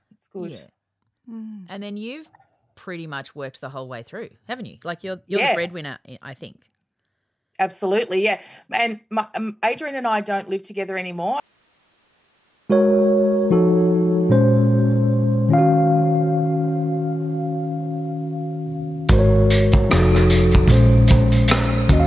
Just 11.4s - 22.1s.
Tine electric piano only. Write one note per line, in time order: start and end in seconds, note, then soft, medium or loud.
12.70 13.50 G#3 medium
12.70 13.50 F#4 medium
12.70 13.50 A#4 medium
12.70 13.51 C#5 medium
13.50 14.30 F3 medium
13.50 14.30 D#4 medium
13.50 14.31 F#4 medium
13.50 14.31 A4 medium
14.29 15.49 A#2 medium
14.29 15.50 G#3 medium
14.29 15.49 C#4 medium
14.29 15.51 C5 medium
15.49 18.65 D#3 medium
15.49 18.66 C#4 soft
15.49 15.58 F4 soft
15.53 18.68 F5 medium
15.58 18.70 F#4 medium
19.10 19.90 G#3 medium
19.10 19.90 F#4 medium
19.10 19.91 A#4 medium
19.10 19.19 C5 medium
19.19 19.94 C#5 medium
19.90 20.70 F3 medium
19.90 20.70 D#4 medium
19.90 20.70 F#4 medium
19.90 19.98 G#4 medium
19.98 20.74 A4 medium
20.69 21.89 A#2 medium
20.69 21.90 G#3 medium
20.69 21.89 C#4 medium
20.69 21.91 C5 medium
21.88 22.07 D#3 medium
21.88 22.07 C#4 medium
21.88 22.07 F#4 medium
21.93 21.99 D#5 soft
22.00 22.07 F5 medium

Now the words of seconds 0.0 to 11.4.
It's good. Yeah. Mm. And then you've pretty much worked the whole way through, haven't you? Like you're you're Yeah. the breadwinner, I think. Absolutely, yeah. And my, um, Adrian and I don't live together anymore.